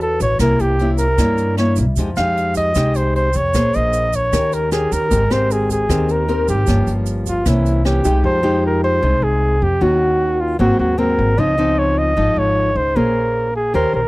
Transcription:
Already playing: E2 E3 C#4 F#4 B4
0.00 A4, closed hi-hat
0.20 A1 C#5, kick, closed hi-hat, shaker
0.39 C2 C3 A#3 C#4 E4 A#4, kick, cross-stick, closed hi-hat, shaker
0.59 C2 G4, closed hi-hat, shaker
0.79 A#3 C#4 E4, closed hi-hat
0.98 A#4, kick, closed hi-hat, shaker
1.18 G2 G3 A#3 C#4 E4, kick, cross-stick, closed hi-hat, shaker
1.38 closed hi-hat, shaker
1.57 A#3 C#4 E4 C#5, cross-stick, closed hi-hat
1.76 C2, kick, closed hi-hat, shaker
1.96 F2 F3 G#3 D#4 G4, kick, closed hi-hat, shaker
2.16 F2 G#3 D#4 G4 F5, cross-stick, closed hi-hat, shaker
2.37 closed hi-hat
2.55 D#5, kick, closed hi-hat, shaker
2.75 C2 C3 G#3 D#4 G4, kick, cross-stick, closed hi-hat, shaker
2.94 C5, closed hi-hat, shaker
3.16 C5, closed hi-hat
3.33 F2 C#5, kick, closed hi-hat, shaker
3.54 A#1 A#3 C#4 G#4 C5, kick, cross-stick, closed hi-hat, shaker
3.73 A#1 D#5, closed hi-hat, shaker
3.93 closed hi-hat, shaker
4.13 C#5, kick, closed hi-hat, shaker
4.33 D#2 D#3 C#4 G4 A#4, kick, cross-stick, closed hi-hat, shaker
4.52 A#4, closed hi-hat, shaker
4.71 C#4 G4 G#4 A#4, cross-stick, closed hi-hat, shaker
4.92 D#2 A#4, kick, closed hi-hat, shaker
5.10 G#1 G#3 C4 G4 A#4, kick, closed hi-hat, shaker
5.30 G#1 C4 G4 A#4 C5, cross-stick, closed hi-hat, shaker
5.50 G#4, closed hi-hat, shaker
5.70 G#4, kick, closed hi-hat, shaker
5.89 D#2 D#3 C4 G4 A#4, kick, cross-stick, closed hi-hat, shaker
6.09 A#4, closed hi-hat, shaker
6.28 C4 G4 A#4, closed hi-hat
6.48 G#1 G4, kick, closed hi-hat, shaker
6.67 G1 G2 F3 A#3 C#4, kick, cross-stick, closed hi-hat, shaker
6.87 G1, closed hi-hat, shaker
7.06 closed hi-hat, shaker
7.26 F4, kick, closed hi-hat, shaker
7.46 C2 C3 E3 A#3 C#4 E4, kick, cross-stick, closed hi-hat, shaker
7.66 closed hi-hat, shaker
7.85 E3 A#3 C#4 G4, cross-stick, closed hi-hat
8.04 C2 G#3 D#4 G4, kick, closed hi-hat, shaker
8.24 F2 F3 C5
8.43 G#3 D#4 G4
8.66 A#4
8.84 C5
9.02 C2 C3 G#3 D#4
9.22 C2 G#4
9.62 F2 G4
9.81 D#2 D#3 A#3 C#4 F#4
10.41 F4
10.59 G#1 G#2 F#3 A#3 C4 F#4
10.79 D#2 F#4
10.98 F#3 A#3 C4 A#4
11.19 G#1
11.38 C#2 C#3 F3 C4 D#4 D#5
11.58 F3 C4 D#4
11.78 C#5
11.98 D#5
12.17 G#1 G#2 F3 D#4
12.36 G#1 C#5
12.75 C#2 C5
12.96 A#1 A#3 C#4 G#4 A#4 C5
13.56 G#4
13.73 D#2 D#3 C#4 G4 A#4 C5
13.93 A#1 A#4

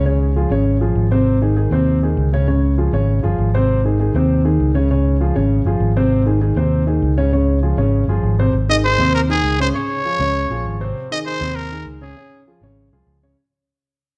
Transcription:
Already playing: C#2
0.05 C#3 C#4 C#5
0.36 F3 F4 G#4
0.50 G#1 C#3 C#4 C#5
0.81 F3 F4 G#4
0.95 G#1
1.11 C3 C4 C5
1.42 D#3 D#4 G#4
1.56 D#3 D#4 G#4
1.71 D#2 C3 C4 C5
2.03 D#3 D#4 G#4
2.17 C#2
2.33 C#3 C#4 C#5
2.48 C#3 C#4 C#5
2.78 F3 F4 G#4
2.93 G#1 C#3 C#4 C#5
3.23 G1 F3 F4 G#4
3.38 G#1
3.54 C3 C4 C5
3.85 D#3 D#4 G#4
4.00 D#3 D#4 G#4
4.15 D#2 C3 C4 C5
4.45 D#3 D#4 G#4
4.60 C#2
4.74 C#3 C#4 C#5
4.91 C#3 C#4 C#5
5.20 F3 F4 G#4
5.35 G#1 C#3 C#4 C#5
5.65 G1 F3 F4 G#4
5.80 G#1
5.96 C3 C4 C5
6.26 D#3 D#4 G#4
6.41 D#3 D#4 G#4
6.56 D#2 C3 C4 C5
6.87 D#3 D#4 G#4
7.02 C#2
7.17 C#3 C#4 C#5
7.33 C#3 C#4 C#5
7.62 F3 F4 G#4
7.77 G#1 C#3 C#4 C#5
8.08 G1 F3 F4 G#4
8.23 G#1
8.39 C3 C4 C5
8.53 G#1
8.69 D#3 D#4 G#4 D#5
8.85 D#3 D#4 G#4 C5
8.98 D#2 C3 C4 C5
9.15 A#4
9.30 D#3 D#4 G#4
9.43 C#2
9.60 C#3 C#4 C5 C#5
9.74 C#3 C#4 C#5
10.05 F3 F4 G#4
10.19 C#2 C#3 C#4 C#5
10.50 A#1 F3 F4 G#4
10.65 G#1
10.81 C3 C4 C5
11.11 D#3 D#4 G#4 D#5
11.26 D#3 D#4 G#4 C5
11.41 D#2 C3 C4 C5
11.56 A#4
11.72 D#3 D#4 G#4
11.85 C#2
12.01 C#3 C#4 G#4 C#5
12.17 C#3 C#4 C#5
12.47 F3 F4 G#4
12.61 G#1 C#3 C#4 C#5
12.92 C2 F3 F4 G#4
13.07 C#2
13.23 C#3 C#4 C#5

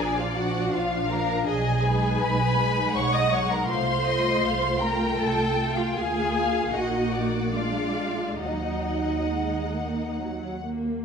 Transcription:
Already playing: A#1 F3 D4 G#4 D5
0.00 G#5
0.17 F4 F5
0.35 F3 D4 F#4 F#5
0.72 A#1 F4 F5
1.09 F3 D4 A#4 A#5
1.47 B1 G#4 D#5 G#5
1.83 G#3 D#4 B4
2.22 B1 B4 G#5 B5
2.57 G#3 D#4
2.94 B1 C#5 F#5 C#6
3.13 D#5 D#6
3.31 G#3 D#4 C#5 C#6
3.51 A#4 A#5
3.68 C2 A3 F4 C5 F5 C6
4.06 A3 F4 D#5
4.44 C2 F5
4.82 A3 F4 A#4 G5 A#5
5.20 C2 A4 A5
5.59 A3 F4
5.75 F4 F5
5.95 D2 A#3 F4 G#4 F5 G#5
6.36 F5
6.73 A#1 A#3 D#4 F#4 D#5 F#5
7.14 D5
7.54 G#3 D4 F4 F5
8.42 D#2 F#3 D#4 D#5 F#5
9.33 G#3
9.77 A#3
10.21 F#3
10.67 A#3

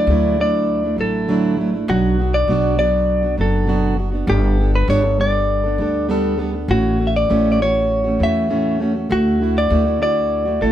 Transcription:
Already playing: D5
0.07 D2 D3 F#3 A3 D4
0.11 E4
0.38 F#3 A3 D4 E4 D5
0.83 A3 D4 E4
0.96 A1 F#3 A3 D4 E4
1.01 A4
1.28 D3 F#3 A3 D4 E4
1.57 F#3 A3 D4 E4
1.73 A3 D4 E4
1.88 B1 B2 F#3 B3 D4 F#4
2.19 F#3 B3 D4 F#4
2.34 D5
2.48 B1 B2 F#3 B3 D4 F#4
2.77 F#3 B3 D4 F#4 D5
3.23 B3 D4 F#4
3.37 F#1 F#3 B3 D4 F#4 A4
3.67 B2 F#3 B3 D4 F#4
3.96 F#3 B3 D4 F#4
4.12 B3 D4 F#4
4.27 G1 G3 B3 D4 G4 A4
4.58 G3 B3 D4 A4
4.75 B4
4.88 G1 G3 B3 D4 A4 C#5
5.03 B3 D4 A4
5.19 G3 B3 D4 A4 D5
5.64 B3 D4 A4
5.78 D2 G3 B3 D4 A4
6.09 G3 B3 D4 A4
6.38 G3 B3 D4 A4
6.53 B3 D4 A4
6.68 A1 A2 E3 A3 C#4 F#4
6.98 E3 A3 C#4 F#4
7.07 E5
7.16 D5
7.29 A1 A2 E3 A3 C#4 F#4
7.52 D5
7.60 E3 A3 C#4 F#4 C#5
8.04 A3 C#4 F#4
8.19 E2 E3 A3 C#4 F#4
8.23 E5
8.49 A2 E3 A3 C#4 F#4
8.79 E3 A3 C#4 F#4
8.94 A3 C#4 F#4
9.09 D2 D3 A3 E4 F#4
9.40 D3 A3 E4 F#4
9.58 D5
9.70 D2 D3 A3 E4 F#4
9.85 A3 E4 F#4
9.99 D3 A3 E4 F#4 D5
10.45 A3 E4 F#4
10.60 A1 D3 A3 E4 F#4 A4

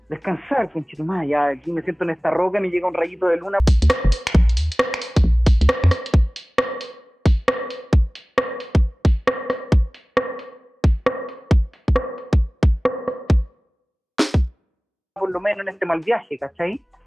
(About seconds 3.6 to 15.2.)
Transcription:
Already playing: B1
3.67 kick, open hi-hat
3.82 D2, closed hi-hat
3.90 cross-stick, closed hi-hat
4.05 F#1
4.12 open hi-hat
4.27 finger snap, closed hi-hat
4.35 A#1, kick
4.49 closed hi-hat
4.57 D#2, open hi-hat
4.72 closed hi-hat
4.79 cross-stick
4.94 finger snap, closed hi-hat
5.02 open hi-hat
5.16 kick, closed hi-hat
5.24 A#1
5.46 kick, open hi-hat
5.61 C#2, closed hi-hat
5.69 cross-stick, closed hi-hat
5.84 F2, finger snap
5.91 cross-stick, open hi-hat
6.06 closed hi-hat
6.14 kick
6.36 open hi-hat
6.58 cross-stick
6.81 open hi-hat
7.26 kick, open hi-hat
7.48 cross-stick
7.70 open hi-hat
7.93 kick
8.15 open hi-hat
8.38 cross-stick
8.60 open hi-hat
8.75 kick
9.05 kick, open hi-hat
9.27 cross-stick
9.50 cross-stick, open hi-hat
9.72 kick
9.94 open hi-hat
10.17 cross-stick
10.39 open hi-hat
10.84 kick, open hi-hat
11.06 cross-stick
11.29 open hi-hat
11.51 kick
11.73 open hi-hat
11.88 kick
11.96 cross-stick
12.18 open hi-hat
12.33 kick
12.63 kick
12.85 cross-stick
13.08 cross-stick, open hi-hat
13.30 kick
14.19 snare
14.34 kick

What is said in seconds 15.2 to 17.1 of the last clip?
por lo menos en este mal viaje, ¿cachai?